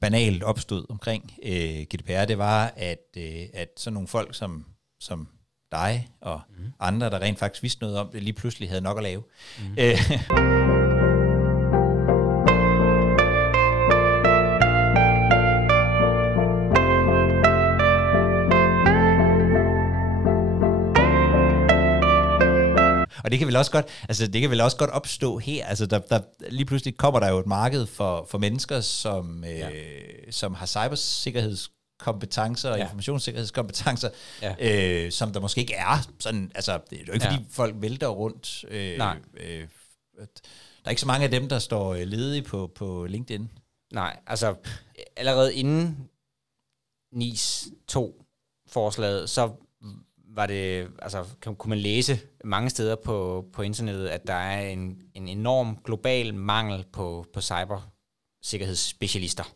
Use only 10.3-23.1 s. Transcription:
<<
  \new Staff \with { instrumentName = "Clean electric guitar" } { \time 6/8 \key f \major \tempo 4. = 56 bes'2 r4 | c''4 d''8 c''8 d''8 e''8 | f''8 g''8 f''8 d''4 r8 | c''4 e''8 d''4 c''8 |
a'2 r4 | c''4 e''8 d''8 c''8 e''8 | }
  \new Staff \with { instrumentName = "Upright piano" } { \time 6/8 \key f \major <f bes g' d''>8 <f bes g' c''>8 <f bes g' c''>4 <f bes g' bes' g''>8 <f bes g' c'' f''>8 | <f bes a' d''>8 <f bes a' c''>8 <f bes a' d''>4 <f bes a' d''>8 <f bes a' d''>8~ | <f bes a' d''>8 <f bes a' d''>8 <f bes a' d''>4 <f bes a' d''>8 <f bes a' e''>8 | <f a g' e''>8 <f a g' e''>8 <f a g' e''>4 <f a g' e''>8 <f a g' e''>8~ |
<f a g' e''>8 <f a g' e''>8 <f a g' e''>4 <f a g' e''>8 <f a g' e''>8 | <f c' a' d''>8 <f c' a' d''>8 <f c' a' d''>4 <f c' a' d''>8 <f c' a' d''>8 | }
  \new Staff \with { instrumentName = "Upright piano" } { \clef bass \time 6/8 \key f \major <c, c>2. | <bes,, bes,>2. | <bes,, bes,>2. | <f,, f,>2. |
<f,, f,>2. | <d, d>2. | }
  \new Staff \with { instrumentName = "Fretless electric bass" } { \clef bass \time 6/8 \key f \major c,2. | bes,,2. | bes,,2. | f,,2. |
f,,2. | d,2. | }
>>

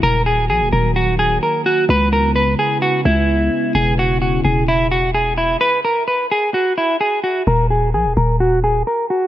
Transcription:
<<
  \new Staff \with { instrumentName = "Clean electric guitar" } { \time 4/4 \key ees \phrygian \tempo 4 = 129 bes'8 aes'8 aes'8 bes'8 ges'8 aes'8 bes'8 ges'8 | ces''8 bes'8 ces''8 aes'8 ges'8 fes'4. | gis'8 ges'8 ges'8 gis'8 e'8 ges'8 gis'8 e'8 | ces''8 bes'8 ces''8 aes'8 ges'8 fes'8 aes'8 ges'8 |
bes'8 aes'8 aes'8 bes'8 ges'8 aes'8 bes'8 ges'8 | }
  \new Staff \with { instrumentName = "Analog synth pad" } { \clef bass \time 4/4 \key ees \phrygian << { <ges bes ges'>1 | <aes ces' fes'>1~ | <aes ces' fes'>1 | r1 |
r1 | } \\ { ees1 | des1 | cis1 | r1 |
r1 | } >> }
  \new Staff \with { instrumentName = "808-style bass" } { \clef bass \time 4/4 \key ees \phrygian ees,,4 bes,,16 ees,,16 ees,,4. r4 | des,4. r4 des,4 r8 | e,,4. e,,2~ e,,8 | r1 |
ees,,4 bes,,16 ees,,16 ees,,4. r4 | }
>>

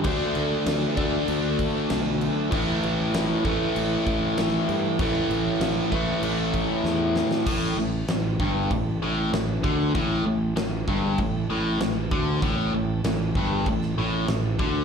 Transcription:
<<
  \new Staff \with { instrumentName = "Overdriven electric guitar" } { \clef bass \time 4/4 \key g \lydian \tempo 4 = 97 <d a d'>4. <d a d'>2~ <d a d'>8 | <a, e a>4. <a, e a>2~ <a, e a>8 | <a, e a>4. <a, e a>2~ <a, e a>8 | a,8 a,8 a,8 g,8 a,8 a,8 a,8 d8 |
a,8 a,8 a,8 g,8 a,8 a,8 a,8 d8 | a,8 a,8 a,8 g,8 a,8 a,8 a,8 d8 | }
  \new Staff \with { instrumentName = "Fingered electric bass" } { \clef bass \time 4/4 \key g \lydian d,8 d,8 d,8 d,8 d,4 b,,4 | a,,8 a,,8 a,,8 a,,8 a,,8 a,,8 a,,8 g,8 | a,,8 a,,8 a,,8 a,,8 a,,4 e,4 | a,,8 a,,8 a,,8 g,,8 a,,8 a,,8 a,,8 d,8 |
a,,8 a,,8 a,,8 g,,8 a,,8 a,,8 a,,8 d,8 | a,,8 a,,8 a,,8 g,,8 a,,8 a,,8 a,,8 d,8 | }
  \new DrumStaff \with { instrumentName = "Drums" } \drummode { \time 4/4 <cymc bd>8 cymc8 <cymc sn>8 <cymc bd>8 cymc8 <cymc bd>8 <cymc sn>8 cymc8 | <cymc bd>8 cymc8 <cymc sn>8 <cymc bd>8 cymc8 <cymc bd>8 <cymc sn>8 cymc8 | <cymc bd>8 cymc8 <cymc sn>8 <cymc bd>8 cymc8 <cymc bd>8 sn8 sn16 sn16 | <cymc bd>4 <cymc sn>8 bd8 <cymc bd>4 <cymc sn>8 bd8 |
<cymc bd>4 <cymc sn>8 bd8 <cymc bd>4 <cymc sn>8 bd8 | <cymc bd>4 <cymc sn>8 bd8 <cymc bd>16 sn8. <cymc sn>8 bd8 | }
>>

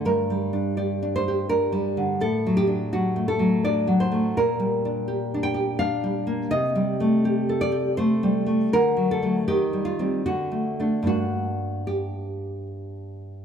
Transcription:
\new Staff \with { instrumentName = "Nylon-string guitar" } { \time 3/4 \key g \minor \tempo 4 = 82 << { bes'4 d''8 c''8 bes'4 | a'8 g'8 fis'8 a'8 d''8 c''8 | bes'4. g''8 f''4 | ees''4. d''8 c''8 r8 |
bes'8 a'8 g'8 f'8 fis'4 | fis'4 g'4 r4 | } \\ { \tuplet 3/2 { g,8 g8 d'8 g'8 d'8 g'8 d'8 g8 d8 } | \tuplet 3/2 { a,8 fis8 d'8 fis8 a8 fis8 d'8 fis8 a8 } | \tuplet 3/2 { bes,8 g8 d'8 g'8 d'8 g'8 d'8 g8 bes8 } | \tuplet 3/2 { c8 g8 a8 g'8 a'8 g'8 a8 g8 a8 } |
\tuplet 3/2 { d8 fis8 <fis a>8 ees8 g8 <g c'>8 d8 a8 <a d'>8 } | <g, bes d'>2. | } >> }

